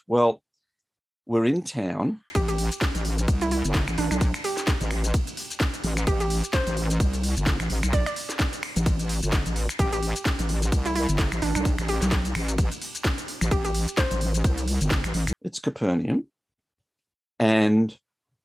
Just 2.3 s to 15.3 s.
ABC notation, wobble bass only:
X:1
M:4/4
L:1/16
Q:"Swing 16ths" 1/4=129
K:Gmix
V:1 name="Wobble bass" clef=bass
A,,,3 z2 A,,,3 C,,3 G,,,2 A,,, A,,, B,,,- | B,,, z4 A,,,3 z6 A,,,2 | A,,,3 z2 A,,,3 z3 G,,,2 A,,, A,,, B,,,- | B,,, z6 A,,,4 G,,,2 A,,,2 z |
A,,,3 z2 A,,,3 C,,3 G,,,2 A,,, A,,, B,,,- | B,,, A,,,2 B,,,3 A,,,3 z6 A,,, | A,,,3 z2 A,,,3 C,,3 G,,,2 A,,, A,,, B,,, |]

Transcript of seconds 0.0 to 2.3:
Well, we're in town.